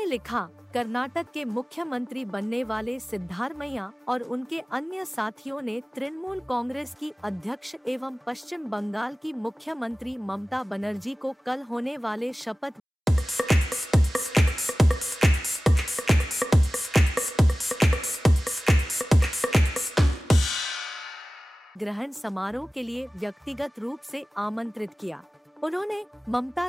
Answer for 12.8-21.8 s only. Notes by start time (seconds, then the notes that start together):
13.07 kick, closed hi-hat, ride
13.18 cross-stick, closed hi-hat
13.29 open hi-hat
13.40 cross-stick
13.50 kick, clap, closed hi-hat, ride
13.61 closed hi-hat
13.72 cross-stick, open hi-hat
13.83 closed hi-hat
13.93 kick, cross-stick, closed hi-hat, ride
14.04 closed hi-hat
14.15 cross-stick, open hi-hat
14.26 closed hi-hat
14.37 kick, clap, closed hi-hat, ride
14.47 cross-stick, closed hi-hat
14.58 open hi-hat
14.69 cross-stick, closed hi-hat
14.80 kick, closed hi-hat, ride
14.91 cross-stick, closed hi-hat
15.01 open hi-hat
15.12 closed hi-hat
15.23 kick, cross-stick, clap, closed hi-hat, ride
15.34 closed hi-hat
15.45 open hi-hat
15.55 closed hi-hat
15.66 kick, cross-stick, closed hi-hat, ride
15.77 clap, closed hi-hat
15.88 open hi-hat
15.99 cross-stick, closed hi-hat
16.09 kick, clap, closed hi-hat, ride
16.20 cross-stick, closed hi-hat
16.31 open hi-hat
16.42 cross-stick, closed hi-hat
16.52 kick, closed hi-hat, ride
16.63 closed hi-hat
16.74 cross-stick, open hi-hat
16.85 closed hi-hat
16.96 kick, cross-stick, clap, closed hi-hat, ride
17.06 closed hi-hat
17.17 cross-stick, open hi-hat
17.28 closed hi-hat
17.39 kick, closed hi-hat, ride
17.50 cross-stick, closed hi-hat
17.60 open hi-hat
17.71 cross-stick, closed hi-hat
17.82 kick, clap, closed hi-hat, ride
17.93 cross-stick, closed hi-hat
18.04 open hi-hat
18.14 closed hi-hat
18.25 kick, cross-stick, closed hi-hat, ride
18.36 closed hi-hat
18.47 cross-stick, open hi-hat
18.58 closed hi-hat
18.68 kick, cross-stick, clap, closed hi-hat, ride
18.79 closed hi-hat
18.90 open hi-hat
19.01 cross-stick, closed hi-hat
19.11 kick, closed hi-hat, ride
19.22 cross-stick, clap, closed hi-hat
19.33 open hi-hat
19.44 cross-stick, closed hi-hat
19.55 kick, clap, closed hi-hat, ride
19.65 closed hi-hat
19.76 cross-stick, open hi-hat
19.87 closed hi-hat
19.98 kick, snare
20.30 kick, crash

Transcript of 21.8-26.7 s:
ग्रहण समारोह के लिए व्यक्तिगत रूप से आमंत्रित किया। उन्होंने ममता